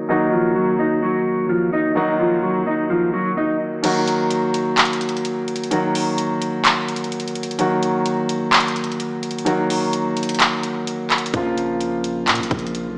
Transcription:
0.00 0.09 D#3 medium
0.00 0.09 F#3 medium
0.00 0.10 A#3 medium
0.00 0.11 F#4 medium
0.09 1.92 D#3 medium
0.09 1.93 F#3 medium
0.09 1.93 A#3 medium
0.09 0.27 D#4 medium
0.09 1.94 F#4 medium
0.09 0.28 D#5 medium
0.32 0.51 F3 medium
0.32 0.51 F4 medium
0.56 0.74 F#3 medium
0.56 0.74 F#4 medium
0.79 0.97 D#4 medium
0.79 0.98 D#5 medium
1.02 1.47 F#3 medium
1.02 1.47 F#4 medium
1.49 1.68 F3 medium
1.49 1.68 F4 medium
1.73 1.91 D#4 medium
1.73 1.92 D#5 medium
1.95 3.79 D#3 medium
1.95 3.80 F#3 medium
1.95 3.80 A#3 medium
1.95 2.15 D#4 medium
1.95 3.80 F#4 medium
1.95 2.15 D#5 medium
2.20 2.38 F3 medium
2.20 2.38 F4 medium
2.43 2.62 F#3 medium
2.43 2.61 F#4 medium
2.67 2.85 D#4 medium
2.67 2.85 D#5 medium
2.90 3.09 F3 medium
2.90 3.08 F4 medium
3.13 3.32 F#3 medium
3.13 3.32 F#4 medium
3.37 3.55 D#4 medium
3.37 3.56 D#5 medium
3.83 5.67 D#3 medium
3.83 5.67 F#3 medium
3.83 5.68 A#3 medium
3.83 5.68 F#4 medium
3.83 closed hi-hat medium
3.83 crash medium
4.08 closed hi-hat medium
4.31 closed hi-hat medium
4.54 closed hi-hat medium
4.78 clap loud
4.78 closed hi-hat medium
4.85 closed hi-hat medium
4.93 closed hi-hat medium
5.01 closed hi-hat medium
5.09 closed hi-hat medium
5.17 closed hi-hat soft
5.25 closed hi-hat medium
5.48 closed hi-hat medium
5.56 closed hi-hat medium
5.64 closed hi-hat medium
5.71 7.55 D#3 medium
5.71 7.55 F#3 medium
5.71 7.55 A#3 medium
5.71 7.56 F#4 medium
5.71 closed hi-hat medium
5.95 open hi-hat medium
6.18 closed hi-hat medium
6.42 closed hi-hat medium
6.65 clap loud
6.65 closed hi-hat medium
6.88 closed hi-hat medium
6.96 closed hi-hat medium
7.04 closed hi-hat soft
7.12 closed hi-hat medium
7.20 closed hi-hat medium
7.28 closed hi-hat medium
7.35 closed hi-hat medium
7.43 closed hi-hat medium
7.51 closed hi-hat medium
7.59 9.42 D#3 medium
7.59 9.43 F#3 medium
7.59 9.43 A#3 medium
7.59 9.44 F#4 medium
7.59 closed hi-hat medium
7.83 closed hi-hat medium
8.06 closed hi-hat medium
8.29 closed hi-hat medium
8.53 clap loud
8.53 closed hi-hat medium
8.60 closed hi-hat medium
8.68 closed hi-hat medium
8.76 closed hi-hat medium
8.84 closed hi-hat medium
8.92 closed hi-hat soft
9.00 closed hi-hat medium
9.23 closed hi-hat medium
9.31 closed hi-hat medium
9.38 closed hi-hat medium
9.45 11.29 D#3 medium
9.45 11.30 F#3 medium
9.45 11.30 A#3 medium
9.45 11.30 F#4 medium
9.45 closed hi-hat medium
9.70 open hi-hat medium
9.93 closed hi-hat medium
10.17 closed hi-hat medium
10.23 closed hi-hat medium
10.29 closed hi-hat medium
10.35 closed hi-hat medium
10.40 clap loud
10.40 closed hi-hat medium
10.63 closed hi-hat medium
10.87 closed hi-hat medium
11.10 clap medium
11.10 closed hi-hat soft
11.18 closed hi-hat medium
11.26 closed hi-hat medium
11.34 12.29 A#1 loud
11.34 12.98 C#3 medium
11.34 12.98 F3 medium
11.34 12.98 A#3 medium
11.34 12.98 F4 medium
11.34 kick loud
11.34 closed hi-hat medium
11.58 closed hi-hat medium
11.81 closed hi-hat medium
12.04 closed hi-hat medium
12.27 12.41 A#2 loud
12.27 clap loud
12.27 closed hi-hat medium
12.35 closed hi-hat medium
12.40 12.50 A#1 loud
12.40 closed hi-hat medium
12.51 12.88 A#1 loud
12.51 kick loud
12.51 closed hi-hat medium
12.59 closed hi-hat medium
12.67 closed hi-hat soft
12.75 closed hi-hat medium
12.87 12.98 B1 loud

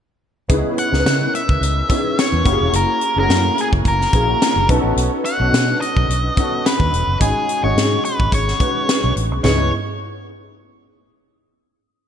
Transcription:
0.49 0.60 C#2 medium
0.49 0.88 B3 medium
0.49 0.89 C#4 medium
0.49 0.89 D#4 medium
0.49 0.89 E4 medium
0.49 0.89 G#4 medium
0.49 kick medium
0.49 closed hi-hat medium
0.78 1.35 F#5 medium
0.78 closed hi-hat medium
0.92 1.02 C#2 medium
0.92 1.81 B3 medium
0.92 1.81 C#4 medium
0.92 1.82 E4 medium
0.92 0.99 A#4 medium
0.92 snare soft
0.99 1.85 B4 medium
1.05 1.25 C#3 medium
1.05 snare medium
1.05 closed hi-hat medium
1.35 2.21 E5 medium
1.35 closed hi-hat medium
1.49 1.58 C#2 medium
1.49 kick medium
1.61 1.81 C#2 medium
1.61 closed hi-hat medium
1.89 2.45 B3 medium
1.89 2.44 C#4 medium
1.89 2.45 D#4 medium
1.89 2.44 E4 medium
1.89 2.46 G#4 medium
1.89 kick medium
1.89 closed hi-hat medium
2.19 2.75 C#5 medium
2.19 snare loud
2.19 closed hi-hat medium
2.32 2.41 E2 medium
2.45 2.56 F#1 medium
2.45 3.10 A#3 medium
2.45 3.10 C#4 medium
2.45 3.10 E4 medium
2.45 3.10 F#4 medium
2.45 2.53 G4 medium
2.45 kick medium
2.45 closed hi-hat medium
2.52 3.14 G#4 medium
2.61 2.70 E1 medium
2.73 2.84 F#1 loud
2.73 3.18 A#4 medium
2.73 closed hi-hat medium
3.01 closed hi-hat medium
3.16 3.25 F#1 medium
3.16 3.22 A3 medium
3.16 4.05 C#4 medium
3.16 4.06 E4 medium
3.16 4.06 F#4 medium
3.16 4.06 G#4 medium
3.16 3.60 A#4 medium
3.22 4.09 A#3 medium
3.29 3.49 F#2 medium
3.29 snare medium
3.29 closed hi-hat medium
3.58 3.68 G#4 medium
3.58 closed hi-hat medium
3.73 3.82 F#1 medium
3.73 kick medium
3.85 4.05 F#1 medium
3.85 4.67 A#4 medium
3.85 kick medium
3.85 closed hi-hat medium
4.02 snare soft
4.13 4.33 A#1 medium
4.13 4.69 A#3 medium
4.13 4.68 C#4 medium
4.13 4.69 E4 medium
4.13 4.68 F#4 medium
4.13 4.70 G#4 medium
4.13 kick medium
4.13 closed hi-hat medium
4.42 snare loud
4.42 closed hi-hat medium
4.56 4.65 F#1 medium
4.69 4.80 B1 medium
4.69 5.34 B3 medium
4.69 5.34 C#4 medium
4.69 5.34 D#4 medium
4.69 5.34 F#4 medium
4.69 5.34 A4 medium
4.69 kick medium
4.69 closed hi-hat medium
4.84 4.93 A1 medium
4.96 5.07 B1 medium
4.96 closed hi-hat medium
5.25 5.77 F#5 loud
5.25 closed hi-hat medium
5.40 5.49 B1 medium
5.40 6.29 B3 medium
5.40 6.29 C#4 medium
5.40 5.46 D4 soft
5.40 6.30 F#4 medium
5.40 6.30 A4 medium
5.47 6.33 D#4 medium
5.53 5.72 B2 medium
5.53 snare loud
5.53 closed hi-hat medium
5.81 6.67 D#5 loud
5.81 closed hi-hat medium
5.97 6.05 B1 medium
5.97 kick medium
6.08 6.28 B1 medium
6.08 closed hi-hat medium
6.36 7.14 B3 medium
6.36 7.14 C#4 medium
6.36 7.14 D#4 medium
6.36 7.14 F#4 medium
6.36 7.15 A4 medium
6.36 kick medium
6.36 closed hi-hat medium
6.66 7.17 B4 medium
6.66 snare loud
6.66 closed hi-hat medium
6.80 6.89 D#2 medium
6.80 kick medium
6.93 7.03 E1 medium
6.93 closed hi-hat medium
7.07 7.16 F#1 medium
7.19 7.31 G#1 medium
7.19 7.59 G#3 medium
7.19 7.60 C#4 medium
7.19 7.60 D#4 medium
7.19 7.60 F#4 medium
7.19 7.60 G#4 medium
7.19 7.61 G#4 medium
7.19 kick medium
7.19 closed hi-hat loud
7.49 closed hi-hat medium
7.63 7.73 G#1 medium
7.63 8.52 G#3 medium
7.63 8.52 C#4 medium
7.63 8.53 D#4 medium
7.63 8.53 F#4 medium
7.63 8.53 G#4 medium
7.63 8.05 C#5 medium
7.76 7.96 G#2 medium
7.76 snare loud
7.76 closed hi-hat medium
8.05 8.34 B4 medium
8.05 closed hi-hat medium
8.19 8.28 G#1 medium
8.19 kick medium
8.32 8.52 G#1 medium
8.32 9.13 C#5 medium
8.32 kick medium
8.32 closed hi-hat medium
8.48 snare soft
8.59 9.37 G#3 medium
8.59 9.37 C#4 medium
8.59 9.37 D#4 medium
8.59 9.37 F#4 medium
8.59 9.37 B4 medium
8.59 kick medium
8.59 closed hi-hat medium
8.89 snare loud
8.89 closed hi-hat medium
9.04 9.13 B1 medium
9.16 9.31 A1 medium
9.16 closed hi-hat medium
9.31 9.40 B1 medium
9.43 9.70 C#2 medium
9.43 9.70 B3 medium
9.43 9.70 C#4 medium
9.43 9.70 D#4 medium
9.43 9.70 E4 medium
9.43 9.70 G#4 medium
9.43 9.70 C#5 medium
9.43 snare medium
9.43 floor tom medium

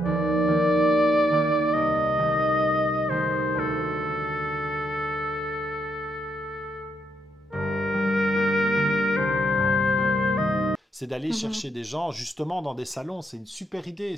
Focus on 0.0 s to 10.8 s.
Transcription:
0.05 1.78 D#2 soft
0.05 1.75 D5 loud
0.47 1.30 D#3 soft
0.47 1.31 A#3 soft
0.47 1.31 G4 soft
1.31 1.78 D#3 soft
1.31 1.78 A#3 soft
1.31 2.18 G4 soft
1.73 3.63 C2 soft
1.73 3.11 D#5 medium
2.18 3.10 D#3 soft
2.18 3.10 A3 soft
2.18 3.10 G4 soft
3.10 3.64 D#3 soft
3.10 3.55 A3 soft
3.10 3.64 G4 soft
3.10 3.61 C5 medium
3.54 7.44 D2 soft
3.54 7.45 D3 soft
3.54 7.46 A3 soft
3.54 7.47 F#4 soft
3.59 7.08 A4 medium
7.52 9.20 G1 soft
7.52 9.21 G2 soft
7.52 9.18 A#4 medium
7.94 10.75 G3 soft
8.35 9.97 A#3 soft
8.35 9.97 G4 soft
8.76 9.20 D3 soft
9.17 10.75 C2 soft
9.17 10.39 C5 medium
9.57 10.75 G2 soft
9.98 10.75 A#3 soft
9.98 10.75 G4 soft
10.38 10.75 D#3 soft
10.38 10.75 D#5 medium

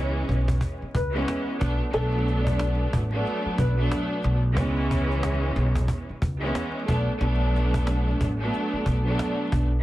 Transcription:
0.00 0.24 C#2 loud
0.00 0.83 E3 loud
0.00 0.83 G#3 medium
0.00 0.83 B3 medium
0.00 0.83 C#4 loud
0.00 0.90 C#5 medium
0.29 0.57 B1 loud
0.29 cajon slap soft
0.48 cajon bass loud
0.61 cajon bass medium
0.82 muted upright bass stroke soft
0.95 1.23 C#2 medium
0.95 1.25 B4 medium
0.95 cajon bass medium
1.14 1.60 E3 loud
1.14 1.60 G#3 medium
1.14 1.59 B3 medium
1.14 1.61 C#4 loud
1.28 cajon slap loud
1.59 1.78 B1 loud
1.59 1.83 F#3 medium
1.59 1.83 A3 medium
1.59 1.83 B3 loud
1.59 1.83 D4 loud
1.59 cajon bass loud
1.92 2.88 B1 loud
1.92 3.00 F#3 loud
1.92 3.01 A3 medium
1.92 3.01 B3 medium
1.92 3.01 D4 loud
1.92 2.44 A4 loud
1.92 cajon slap medium
2.28 cajon slap soft
2.44 3.53 D5 medium
2.44 cajon bass medium
2.59 cajon slap loud
2.93 3.21 A1 medium
2.93 cajon bass loud
3.12 3.71 F#3 loud
3.12 3.72 A3 medium
3.12 3.72 B3 medium
3.12 3.72 D4 loud
3.26 cajon slap soft
3.46 muted upright bass stroke soft
3.58 3.86 B1 loud
3.58 4.09 B4 medium
3.58 cajon bass medium
3.77 4.37 F#3 loud
3.77 4.37 A3 medium
3.77 4.38 B3 medium
3.77 4.38 D4 loud
3.92 cajon slap loud
4.22 4.57 B1 loud
4.22 cajon slap soft
4.54 5.52 C#2 loud
4.54 6.10 E3 loud
4.54 6.10 G#3 loud
4.54 6.11 B3 medium
4.54 6.11 C#4 loud
4.54 cajon bass loud
4.91 cajon bass loud
5.11 cajon slap soft
5.23 cajon slap loud
5.56 5.84 B1 loud
5.56 cajon slap soft
5.75 cajon bass loud
5.88 cajon bass medium
6.09 muted upright bass stroke soft
6.22 6.50 C#2 medium
6.22 cajon bass loud
6.41 6.87 E3 loud
6.41 6.87 G#3 medium
6.41 6.86 B3 medium
6.41 6.88 C#4 loud
6.55 cajon slap loud
6.87 7.05 B1 loud
6.87 7.10 F#3 medium
6.87 7.10 A3 loud
6.87 7.11 B3 loud
6.87 7.11 D4 loud
6.87 cajon bass loud
7.19 8.16 B1 loud
7.19 8.28 F#3 loud
7.19 8.28 A3 medium
7.19 8.28 B3 medium
7.19 8.29 D4 loud
7.19 cajon slap medium
7.55 cajon slap soft
7.74 cajon bass medium
7.87 cajon slap loud
8.21 8.49 A1 medium
8.21 cajon bass medium
8.39 8.99 F#3 loud
8.39 8.99 A3 medium
8.39 8.99 B3 medium
8.39 9.00 D4 loud
8.53 cajon slap soft
8.73 muted upright bass stroke medium
8.86 9.14 B1 medium
8.86 cajon bass medium
9.05 9.65 F#3 loud
9.05 9.65 A3 medium
9.05 9.65 B3 medium
9.05 9.65 D4 loud
9.19 cajon slap loud
9.52 9.80 B1 medium
9.52 cajon bass loud

